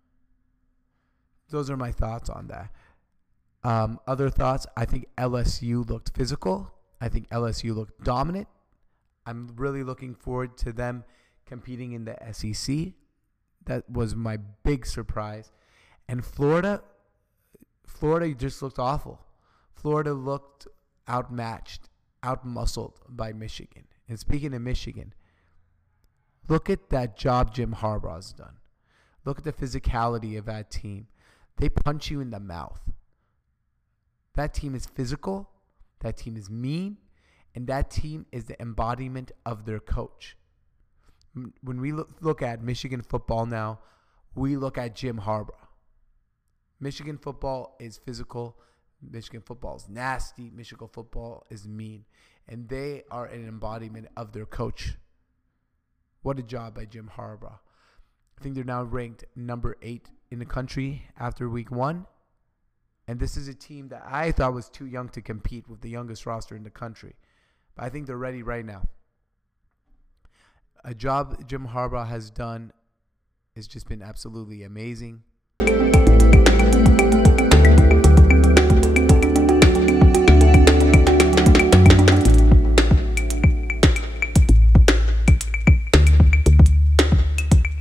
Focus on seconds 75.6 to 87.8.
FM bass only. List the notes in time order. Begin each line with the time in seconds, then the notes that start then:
Already playing: A1
76.07 A1
77.51 D2
78.04 D2
80.28 D2
81.73 F#2
82.25 A1
84.49 A1
85.93 D2
86.46 D2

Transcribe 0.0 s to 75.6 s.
Those are my thoughts on that. Um, other thoughts, I think LSU looked physical. I think LSU looked dominant. I'm really looking forward to them competing in the SEC. That was my big surprise. And Florida, Florida just looked awful. Florida looked outmatched, outmuscled by Michigan. And speaking of Michigan, look at that job Jim Harbaugh's done. Look at the physicality of that team. They punch you in the mouth. That team is physical. That team is mean. And that team is the embodiment of their coach. When we look at Michigan football now, we look at Jim Harbaugh. Michigan football is physical. Michigan football is nasty. Michigan football is mean. And they are an embodiment of their coach. What a job by Jim Harbaugh. I think they're now ranked number eight in the country after week one. And this is a team that I thought was too young to compete with the youngest roster in the country. But I think they're ready right now. A job Jim Harbaugh has done has just been absolutely amazing.